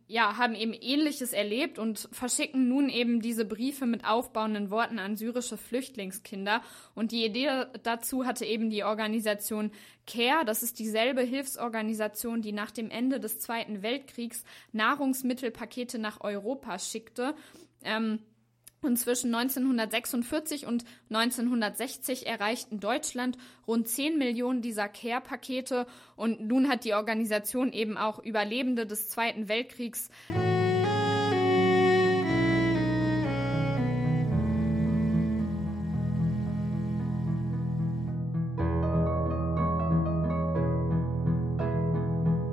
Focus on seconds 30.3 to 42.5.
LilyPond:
<<
  \new Staff \with { instrumentName = "Cello" } { \time 4/4 \key e \major \tempo 4 = 60 fis'8 gis'8 fis'4 e'8 dis'8 cis'8 b8 | a4 gis2~ gis8 r8 | r1 | }
  \new Staff \with { instrumentName = "Harp" } { \time 4/4 \key e \major << { r1 | r1 | b'16 dis''16 cis''16 dis''16 cis''16 e''16 dis''16 cis''16 b'4 e''4 | } \\ { r1 | r1 | <e' gis'>2 <e' gis'>4 <gis' b'>4 | } >> }
  \new Staff \with { instrumentName = "Harp" } { \clef bass \time 4/4 \key e \major a,16 fis16 cis'16 fis16 cis'16 fis16 cis'16 fis16 b,,16 gis16 b16 gis16 b,,16 dis16 b16 dis16 | e,16 e16 b16 e16 b16 e16 b,16 e16 b,16 e16 b16 e16 b16 e16 b,16 e16 | \tuplet 3/2 { e,8 <e gis b>8 <e gis b>8 <e gis b>8 <e gis b>8 <e gis b>8 b,8 <e gis b>8 <e gis b>8 <e gis b>8 <e gis b>8 <e gis b>8 } | }
>>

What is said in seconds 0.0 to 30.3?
ja haben eben Ähnliches erlebt und verschicken nun eben diese Briefe mit aufbauenden Worten an syrische Flüchtlingskinder. Und die Idee dazu hatte eben die Organisation CARE. Das ist dieselbe Hilfsorganisation, die nach dem Ende des Zweiten Weltkriegs Nahrungsmittelpakete nach Europa schickte. Ähm, und zwischen 1946 und 1960 erreichten Deutschland rund 10 Millionen dieser Care-Pakete. Und nun hat die Organisation eben auch Überlebende des Zweiten Weltkriegs